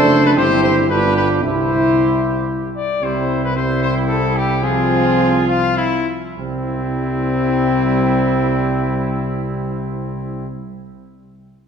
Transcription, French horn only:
0, 0, Header, 1, 2, 480
1, 0, Start_track
1, 0, Key_signature, 0, "major"
1, 0, Tempo, 529568
1, 1290, Time_signature, 3, 2, 24, 8
1, 3222, Tempo, 546946
1, 4662, Tempo, 578035
1, 5142, Tempo, 617920
1, 9723, End_track
2, 0, Start_track
2, 0, Title_t, "French horn"
2, 0, Program_c, 0, 60
2, 0, Note_on_c, 0, 62, 106
2, 331, Note_on_c, 0, 64, 101
2, 344, Note_off_c, 0, 62, 0
2, 804, Note_on_c, 0, 65, 86
2, 817, Note_off_c, 0, 64, 0
2, 1290, Note_on_c, 0, 64, 97
2, 1304, Note_off_c, 0, 65, 0
2, 2498, Note_off_c, 0, 64, 0
2, 2745, Note_on_c, 0, 60, 88
2, 3191, Note_off_c, 0, 60, 0
2, 3229, Note_on_c, 0, 60, 84
2, 4159, Note_off_c, 0, 60, 0
2, 4176, Note_on_c, 0, 60, 109
2, 5357, Note_off_c, 0, 60, 0
2, 5617, Note_on_c, 0, 60, 101
2, 8793, Note_off_c, 0, 60, 0
2, 9723, End_track
0, 0, End_of_file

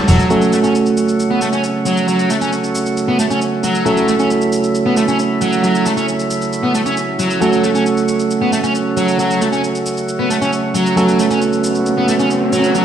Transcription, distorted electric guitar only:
0, 0, Header, 1, 2, 480
1, 0, Start_track
1, 0, Key_signature, 3, "minor"
1, 0, Tempo, 444444
1, 328, Time_signature, 4, 2, 24, 8
1, 13868, End_track
2, 0, Start_track
2, 0, Title_t, "Distorted electric guitar"
2, 0, Program_c, 0, 30
2, 87, Note_on_c, 0, 54, 79
2, 316, Note_off_c, 0, 54, 0
2, 329, Note_on_c, 0, 54, 76
2, 557, Note_off_c, 0, 54, 0
2, 569, Note_on_c, 0, 57, 68
2, 625, Note_off_c, 0, 57, 0
2, 688, Note_on_c, 0, 61, 70
2, 783, Note_off_c, 0, 61, 0
2, 1410, Note_on_c, 0, 59, 98
2, 1503, Note_off_c, 0, 59, 0
2, 1529, Note_on_c, 0, 57, 75
2, 1586, Note_off_c, 0, 57, 0
2, 1649, Note_on_c, 0, 61, 73
2, 1743, Note_off_c, 0, 61, 0
2, 2010, Note_on_c, 0, 54, 73
2, 2237, Note_off_c, 0, 54, 0
2, 2250, Note_on_c, 0, 54, 71
2, 2478, Note_off_c, 0, 54, 0
2, 2490, Note_on_c, 0, 57, 69
2, 2546, Note_off_c, 0, 57, 0
2, 2610, Note_on_c, 0, 61, 70
2, 2703, Note_off_c, 0, 61, 0
2, 3329, Note_on_c, 0, 59, 97
2, 3423, Note_off_c, 0, 59, 0
2, 3449, Note_on_c, 0, 57, 70
2, 3506, Note_off_c, 0, 57, 0
2, 3570, Note_on_c, 0, 61, 73
2, 3663, Note_off_c, 0, 61, 0
2, 3929, Note_on_c, 0, 54, 75
2, 4157, Note_off_c, 0, 54, 0
2, 4170, Note_on_c, 0, 54, 72
2, 4398, Note_off_c, 0, 54, 0
2, 4409, Note_on_c, 0, 57, 68
2, 4465, Note_off_c, 0, 57, 0
2, 4529, Note_on_c, 0, 61, 66
2, 4623, Note_off_c, 0, 61, 0
2, 5247, Note_on_c, 0, 59, 100
2, 5342, Note_off_c, 0, 59, 0
2, 5367, Note_on_c, 0, 57, 76
2, 5425, Note_off_c, 0, 57, 0
2, 5488, Note_on_c, 0, 61, 74
2, 5583, Note_off_c, 0, 61, 0
2, 5848, Note_on_c, 0, 54, 77
2, 6077, Note_off_c, 0, 54, 0
2, 6089, Note_on_c, 0, 54, 75
2, 6317, Note_off_c, 0, 54, 0
2, 6329, Note_on_c, 0, 57, 68
2, 6386, Note_off_c, 0, 57, 0
2, 6448, Note_on_c, 0, 61, 70
2, 6542, Note_off_c, 0, 61, 0
2, 7168, Note_on_c, 0, 59, 94
2, 7263, Note_off_c, 0, 59, 0
2, 7289, Note_on_c, 0, 57, 72
2, 7346, Note_off_c, 0, 57, 0
2, 7409, Note_on_c, 0, 61, 74
2, 7503, Note_off_c, 0, 61, 0
2, 7769, Note_on_c, 0, 54, 73
2, 7997, Note_off_c, 0, 54, 0
2, 8010, Note_on_c, 0, 54, 80
2, 8237, Note_off_c, 0, 54, 0
2, 8249, Note_on_c, 0, 57, 66
2, 8306, Note_off_c, 0, 57, 0
2, 8368, Note_on_c, 0, 61, 68
2, 8463, Note_off_c, 0, 61, 0
2, 9089, Note_on_c, 0, 59, 92
2, 9183, Note_off_c, 0, 59, 0
2, 9208, Note_on_c, 0, 57, 75
2, 9265, Note_off_c, 0, 57, 0
2, 9328, Note_on_c, 0, 61, 75
2, 9423, Note_off_c, 0, 61, 0
2, 9689, Note_on_c, 0, 54, 74
2, 9917, Note_off_c, 0, 54, 0
2, 9928, Note_on_c, 0, 54, 72
2, 10157, Note_off_c, 0, 54, 0
2, 10168, Note_on_c, 0, 57, 72
2, 10225, Note_off_c, 0, 57, 0
2, 10289, Note_on_c, 0, 61, 71
2, 10383, Note_off_c, 0, 61, 0
2, 11007, Note_on_c, 0, 59, 101
2, 11102, Note_off_c, 0, 59, 0
2, 11127, Note_on_c, 0, 57, 73
2, 11184, Note_off_c, 0, 57, 0
2, 11249, Note_on_c, 0, 61, 72
2, 11343, Note_off_c, 0, 61, 0
2, 11607, Note_on_c, 0, 54, 76
2, 11836, Note_off_c, 0, 54, 0
2, 11847, Note_on_c, 0, 54, 75
2, 12076, Note_off_c, 0, 54, 0
2, 12091, Note_on_c, 0, 57, 69
2, 12146, Note_off_c, 0, 57, 0
2, 12211, Note_on_c, 0, 61, 70
2, 12304, Note_off_c, 0, 61, 0
2, 12932, Note_on_c, 0, 59, 96
2, 13025, Note_off_c, 0, 59, 0
2, 13052, Note_on_c, 0, 57, 74
2, 13107, Note_off_c, 0, 57, 0
2, 13169, Note_on_c, 0, 61, 70
2, 13263, Note_off_c, 0, 61, 0
2, 13531, Note_on_c, 0, 54, 75
2, 13758, Note_off_c, 0, 54, 0
2, 13769, Note_on_c, 0, 54, 78
2, 13868, Note_off_c, 0, 54, 0
2, 13868, End_track
0, 0, End_of_file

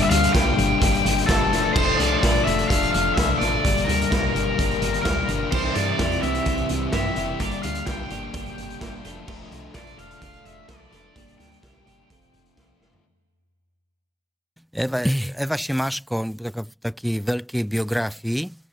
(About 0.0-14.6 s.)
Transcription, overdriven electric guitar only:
0, 0, Header, 1, 2, 480
1, 0, Start_track
1, 0, Tempo, 470219
1, 1795, Time_signature, 4, 2, 24, 8
1, 14863, End_track
2, 0, Start_track
2, 0, Title_t, "Overdriven electric guitar"
2, 0, Program_c, 0, 29
2, 34, Note_on_c, 0, 76, 77
2, 98, Note_off_c, 0, 76, 0
2, 102, Note_on_c, 0, 77, 112
2, 329, Note_off_c, 0, 77, 0
2, 340, Note_on_c, 0, 79, 102
2, 1268, Note_off_c, 0, 79, 0
2, 1297, Note_on_c, 0, 69, 92
2, 1766, Note_off_c, 0, 69, 0
2, 1770, Note_on_c, 0, 72, 110
2, 2016, Note_on_c, 0, 74, 105
2, 2030, Note_off_c, 0, 72, 0
2, 2492, Note_off_c, 0, 74, 0
2, 2496, Note_on_c, 0, 76, 91
2, 2737, Note_off_c, 0, 76, 0
2, 2741, Note_on_c, 0, 77, 111
2, 2965, Note_off_c, 0, 77, 0
2, 2977, Note_on_c, 0, 77, 109
2, 3208, Note_off_c, 0, 77, 0
2, 3212, Note_on_c, 0, 76, 88
2, 3453, Note_off_c, 0, 76, 0
2, 3457, Note_on_c, 0, 74, 106
2, 3923, Note_on_c, 0, 70, 93
2, 3963, Note_off_c, 0, 74, 0
2, 5100, Note_off_c, 0, 70, 0
2, 5125, Note_on_c, 0, 70, 83
2, 5587, Note_off_c, 0, 70, 0
2, 5628, Note_on_c, 0, 72, 93
2, 5856, Note_off_c, 0, 72, 0
2, 5862, Note_on_c, 0, 74, 96
2, 6316, Note_off_c, 0, 74, 0
2, 6352, Note_on_c, 0, 76, 80
2, 6801, Note_off_c, 0, 76, 0
2, 7083, Note_on_c, 0, 76, 81
2, 7526, Note_off_c, 0, 76, 0
2, 7558, Note_on_c, 0, 74, 92
2, 7785, Note_off_c, 0, 74, 0
2, 7789, Note_on_c, 0, 77, 87
2, 8026, Note_off_c, 0, 77, 0
2, 8031, Note_on_c, 0, 79, 87
2, 9191, Note_off_c, 0, 79, 0
2, 9960, Note_on_c, 0, 74, 80
2, 10197, Note_off_c, 0, 74, 0
2, 10201, Note_on_c, 0, 77, 92
2, 10423, Note_off_c, 0, 77, 0
2, 10436, Note_on_c, 0, 77, 115
2, 10658, Note_off_c, 0, 77, 0
2, 10678, Note_on_c, 0, 76, 84
2, 10914, Note_off_c, 0, 76, 0
2, 10918, Note_on_c, 0, 74, 98
2, 11128, Note_off_c, 0, 74, 0
2, 11140, Note_on_c, 0, 74, 94
2, 11592, Note_off_c, 0, 74, 0
2, 11620, Note_on_c, 0, 79, 111
2, 13025, Note_off_c, 0, 79, 0
2, 14863, End_track
0, 0, End_of_file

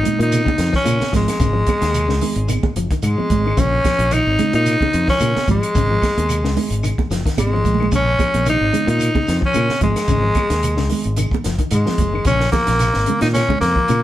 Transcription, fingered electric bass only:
0, 0, Header, 1, 3, 480
1, 0, Start_track
1, 0, Key_signature, -5, "minor"
1, 0, Tempo, 542495
1, 1248, Time_signature, 4, 2, 24, 8
1, 12418, End_track
2, 0, Start_track
2, 0, Title_t, "Fingered electric bass"
2, 0, Program_c, 0, 33
2, 172, Note_on_c, 0, 46, 86
2, 356, Note_off_c, 0, 46, 0
2, 517, Note_on_c, 0, 41, 92
2, 619, Note_off_c, 0, 41, 0
2, 755, Note_on_c, 0, 46, 88
2, 858, Note_off_c, 0, 46, 0
2, 1006, Note_on_c, 0, 32, 82
2, 1105, Note_off_c, 0, 32, 0
2, 1241, Note_on_c, 0, 32, 101
2, 1426, Note_off_c, 0, 32, 0
2, 1610, Note_on_c, 0, 39, 83
2, 1848, Note_off_c, 0, 39, 0
2, 1848, Note_on_c, 0, 37, 90
2, 1936, Note_off_c, 0, 37, 0
2, 2089, Note_on_c, 0, 32, 76
2, 2275, Note_off_c, 0, 32, 0
2, 2443, Note_on_c, 0, 30, 73
2, 2544, Note_off_c, 0, 30, 0
2, 2679, Note_on_c, 0, 44, 85
2, 2782, Note_off_c, 0, 44, 0
2, 2924, Note_on_c, 0, 32, 80
2, 3109, Note_off_c, 0, 32, 0
2, 3160, Note_on_c, 0, 34, 94
2, 3346, Note_off_c, 0, 34, 0
2, 3528, Note_on_c, 0, 34, 87
2, 3714, Note_off_c, 0, 34, 0
2, 3777, Note_on_c, 0, 32, 82
2, 3862, Note_off_c, 0, 32, 0
2, 4014, Note_on_c, 0, 46, 86
2, 4199, Note_off_c, 0, 46, 0
2, 4371, Note_on_c, 0, 41, 95
2, 4469, Note_off_c, 0, 41, 0
2, 4606, Note_on_c, 0, 46, 91
2, 4706, Note_off_c, 0, 46, 0
2, 4845, Note_on_c, 0, 32, 91
2, 4946, Note_off_c, 0, 32, 0
2, 5092, Note_on_c, 0, 32, 98
2, 5273, Note_off_c, 0, 32, 0
2, 5464, Note_on_c, 0, 39, 83
2, 5701, Note_off_c, 0, 39, 0
2, 5701, Note_on_c, 0, 37, 82
2, 5784, Note_off_c, 0, 37, 0
2, 5933, Note_on_c, 0, 32, 81
2, 6118, Note_off_c, 0, 32, 0
2, 6287, Note_on_c, 0, 30, 75
2, 6387, Note_off_c, 0, 30, 0
2, 6524, Note_on_c, 0, 32, 78
2, 6743, Note_off_c, 0, 32, 0
2, 6773, Note_on_c, 0, 34, 69
2, 6987, Note_off_c, 0, 34, 0
2, 7010, Note_on_c, 0, 34, 93
2, 7192, Note_off_c, 0, 34, 0
2, 7383, Note_on_c, 0, 34, 77
2, 7564, Note_off_c, 0, 34, 0
2, 7618, Note_on_c, 0, 32, 81
2, 7702, Note_off_c, 0, 32, 0
2, 7852, Note_on_c, 0, 46, 90
2, 8037, Note_off_c, 0, 46, 0
2, 8214, Note_on_c, 0, 41, 90
2, 8311, Note_off_c, 0, 41, 0
2, 8457, Note_on_c, 0, 46, 88
2, 8552, Note_off_c, 0, 46, 0
2, 8684, Note_on_c, 0, 32, 91
2, 8784, Note_off_c, 0, 32, 0
2, 8924, Note_on_c, 0, 32, 110
2, 9108, Note_off_c, 0, 32, 0
2, 9293, Note_on_c, 0, 39, 91
2, 9538, Note_off_c, 0, 39, 0
2, 9538, Note_on_c, 0, 37, 86
2, 9622, Note_off_c, 0, 37, 0
2, 9781, Note_on_c, 0, 32, 82
2, 9962, Note_off_c, 0, 32, 0
2, 10136, Note_on_c, 0, 30, 79
2, 10231, Note_off_c, 0, 30, 0
2, 10365, Note_on_c, 0, 44, 90
2, 10465, Note_off_c, 0, 44, 0
2, 10603, Note_on_c, 0, 30, 78
2, 10787, Note_off_c, 0, 30, 0
2, 10842, Note_on_c, 0, 34, 92
2, 11026, Note_off_c, 0, 34, 0
2, 11218, Note_on_c, 0, 34, 86
2, 11400, Note_off_c, 0, 34, 0
2, 11455, Note_on_c, 0, 32, 80
2, 11540, Note_off_c, 0, 32, 0
2, 11695, Note_on_c, 0, 46, 90
2, 11878, Note_off_c, 0, 46, 0
2, 12046, Note_on_c, 0, 41, 93
2, 12146, Note_off_c, 0, 41, 0
2, 12294, Note_on_c, 0, 46, 89
2, 12390, Note_off_c, 0, 46, 0
2, 12418, End_track
3, 0, Start_track
3, 0, Title_t, "Muted fingered electric bass strokes"
3, 415, Note_on_c, 9, 29, 33
3, 504, Note_off_c, 9, 29, 0
3, 884, Note_on_c, 9, 29, 31
3, 972, Note_off_c, 9, 29, 0
3, 2327, Note_on_c, 9, 29, 34
3, 2416, Note_off_c, 9, 29, 0
3, 4256, Note_on_c, 9, 29, 37
3, 4344, Note_off_c, 9, 29, 0
3, 4744, Note_on_c, 9, 29, 35
3, 4833, Note_off_c, 9, 29, 0
3, 4989, Note_on_c, 9, 29, 34
3, 5077, Note_off_c, 9, 29, 0
3, 8582, Note_on_c, 9, 29, 37
3, 8671, Note_off_c, 9, 29, 0
3, 10010, Note_on_c, 9, 29, 39
3, 10098, Note_off_c, 9, 29, 0
3, 12418, End_track
0, 0, End_of_file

